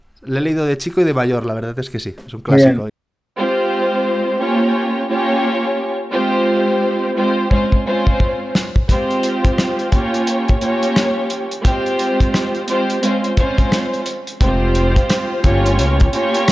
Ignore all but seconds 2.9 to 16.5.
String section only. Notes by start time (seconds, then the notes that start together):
3.37 G#3 C4 F4 G4 C5
4.38 A#3 C#4 F4 G4 C#5
5.09 A#3 C#4 F4 G4 C#5
6.10 G#3 C4 F4 G4 C5
7.15 G#3 C4 F4 G4 C5
7.49 G#3 C4 C#4 F4 C5
7.85 G#3 C4 C#4 F4 C5
8.88 G#3 C4 F4 G4 C5
9.90 A#3 C#4 F4 G4 C#5
10.60 A#3 C#4 F4 G4 C#5
11.62 G#3 C4 F4 G4 C5
12.67 G#3 C4 F4 G4 C5
13.01 G#3 C4 C#4 F4 C5
13.37 G#3 C4 C#4 F4 C5
14.40 G#3 C4 F4 G4 C5
15.42 A#3 C#4 F4 G4 C#5
16.12 A#3 C#4 F4 G4 C#5